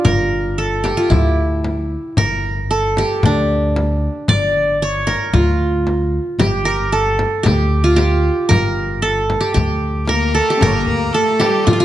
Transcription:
Already playing: D4 F4 G4
0.05 G1 A#4, frame drum
0.58 A4
0.84 G4, frame drum
0.97 F4
1.10 D2 E4, frame drum
1.64 frame drum
2.17 G1 A#4, frame drum
2.71 A4
2.97 G4, frame drum
3.23 D2 D4, frame drum
3.76 frame drum
4.28 G1 D5, frame drum
4.82 C#5
5.07 A#4, frame drum
5.33 D2 F4, frame drum
5.87 frame drum
6.39 G1 G4, frame drum
6.65 A#4
6.92 A4
7.19 frame drum
7.43 D2 G4, frame drum
7.84 F4
7.96 G4, frame drum
8.49 G1 A#4, frame drum
9.02 A4
9.30 frame drum
9.41 G4
9.54 D2 G4, frame drum
10.08 A#3 A#4, frame drum
10.34 A3 A4
10.48 G4
10.56 C#4
10.61 G1 A#3 A#4, frame drum
10.66 C#5
10.72 A#4
10.87 D2 A#4
11.12 A3 A4
11.39 G3 G4, frame drum
11.65 F3 F4, frame drum
11.73 F4
11.80 F4

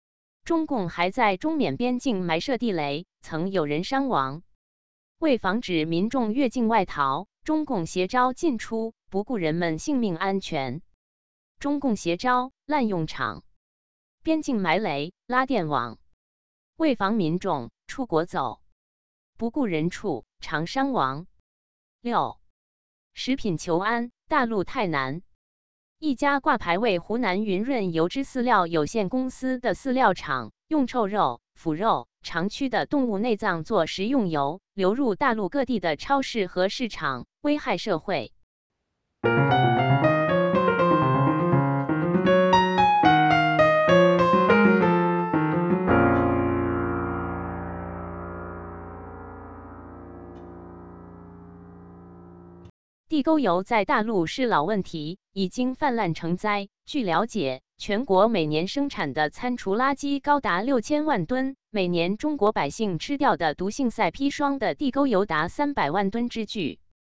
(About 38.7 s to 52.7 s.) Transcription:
39.24 A#2 A#4
39.37 C#3
39.49 C3 F#5
39.63 A#2
39.77 C3 F5
39.90 C#3
40.02 D#3 D#5
40.28 F3 C#5
40.53 F#3 C5
40.68 A#4
40.78 F3 C5
40.91 D#3
41.02 C3
41.14 C#3
41.27 D#3
41.39 F3
41.52 C#3
41.89 D#3
42.02 F3
42.14 F#3
42.25 F#3 C#5
42.53 A#5
42.78 G#5
43.03 D#3 F#5
43.31 F5
43.59 D#5
43.88 F3 C#5
44.19 C5
44.33 F#3
44.48 G#3 A#4
44.65 F#3
44.81 F3 A4
45.33 D#3
45.53 F3
45.70 F#3
45.87 A#1 F2 F3 A#3 C#4 F4 A#4

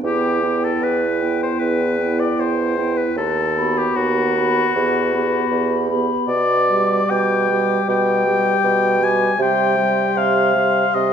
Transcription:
0.03 E2 B3 E4 G4 G5
0.42 B3 E4 G5
0.64 A4
0.81 E2 B4
1.20 B3 E4 G5
1.43 C5
1.59 E2 B4
1.97 B3 E4 G5
2.20 D5
2.38 E2 C5
2.77 B3 E4 G5
2.97 B4
3.16 D#2 A4
3.57 B3 F#4 B5
3.78 G4
3.95 D#2 F#4
4.35 B3 F#4 B5
4.74 E2 B3 G4 B5
5.13 B3 G4 B5
5.51 E2
5.89 B3 G4 B5
6.28 B2 D5
6.70 G3 G4 D6
7.10 B2 G5
7.50 G3 G4 D6
7.88 B2 G5
8.26 G3 G4 D6
8.64 B2
9.02 G3 G4 G#5 D6
9.39 C3 G3 G4 G5 C6
9.78 G3 G4 C6
10.16 C3 F5
10.56 G3 G4 C6
10.95 C3 D#5

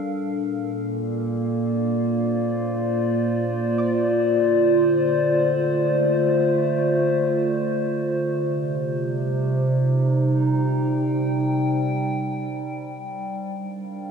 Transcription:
Already playing: G3 D4 A4 A#4 F5
0.14 A#2
0.27 A#3
0.76 D5
1.70 F4
1.99 C5
3.78 D5
4.25 D3
5.07 A3
8.36 C3
8.62 G3
9.61 D#4
10.23 G5
13.27 F5
13.36 D4
13.43 A#4

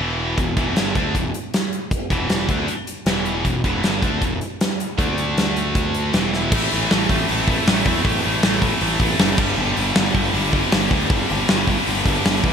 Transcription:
0.00 E1 E2 B2 E3
0.38 E1 E2 B2, kick, closed hi-hat
0.57 E1 E2 B2 E3, kick, closed hi-hat
0.76 G1 G2 D3 G3, snare, closed hi-hat
0.95 D2 D3 A3 D4, kick, closed hi-hat
1.15 E1 E2 B2, kick, closed hi-hat
1.34 closed hi-hat
1.54 snare, closed hi-hat
1.73 closed hi-hat
1.91 kick, closed hi-hat
2.10 E1 E2 B2 E3, kick, closed hi-hat
2.30 snare, closed hi-hat
2.49 D2 D3 A3 D4, kick, closed hi-hat
2.67 muted picked electric bass stroke, muted distorted electric guitar stroke, closed hi-hat
2.87 closed hi-hat
3.06 E1 E2 B2 E3, snare, closed hi-hat
3.25 closed hi-hat
3.45 E1 E2 B2, kick, closed hi-hat
3.64 E1 E2 B2 E3, kick, closed hi-hat
3.83 G1 G2 D3 G3, snare, closed hi-hat
4.02 D2 D3 A3 D4, kick, closed hi-hat
4.22 E1 E2 B2, kick, closed hi-hat
4.41 closed hi-hat
4.61 snare, closed hi-hat
4.80 closed hi-hat
4.98 D2 D3 A3 D4, kick, closed hi-hat
5.18 closed hi-hat
5.37 snare, closed hi-hat
5.56 closed hi-hat
5.75 kick, closed hi-hat
5.94 closed hi-hat
6.13 E1 E2 B2 E3, snare, closed hi-hat
6.33 snare
6.52 A1 A2 E3 A3, kick, crash
6.71 A1 A2 E3 A3, open hi-hat
6.91 A1 A2 E3 A3, snare
7.09 A1 A2 E3 A3, kick, open hi-hat
7.29 A1 A2 E3 A3, open hi-hat
7.48 A2 E3 A3, kick, open hi-hat
7.67 A1 A2 E3 A3, snare, open hi-hat
7.86 E2 A2 E3 A3, kick, open hi-hat
8.05 A1 A2 E3 A3, kick, open hi-hat
8.23 A1 A2 E3 A3, open hi-hat
8.43 A1 A2 E3 A3, snare, open hi-hat
8.62 A2 E3 A3, kick, open hi-hat
8.81 A1 A2 E3 A3, open hi-hat
8.99 A1 A2 E3 A3, kick, open hi-hat
9.19 F#1 A2 E3 A3, snare, open hi-hat
9.38 G1 G2 D3 G3, kick, crash
9.57 G1 G2 D3 G3
9.77 G1 G2 D3 G3, open hi-hat
9.96 G1 G2 D3 G3, snare
10.14 G1 G2 D3 G3, kick, open hi-hat
10.33 G1 G2 D3 G3, open hi-hat
10.52 G2 D3 G3, kick, open hi-hat
10.72 G1 G2 D3 G3, snare, open hi-hat
10.90 D2 G2 D3 G3, kick, open hi-hat
11.10 G1 G2 D3 G3, kick, open hi-hat
11.29 G1 G2 D3 G3, open hi-hat
11.48 G1 G2 D3 G3, snare, open hi-hat
11.67 G2 D3 G3, kick, open hi-hat
11.86 G1 G2 D3 G3, open hi-hat
12.05 G1 G2 D3 G3, kick, open hi-hat
12.25 G1 G2 D3 G3, snare, open hi-hat
12.44 E2 G2 D3 G3, kick, open hi-hat

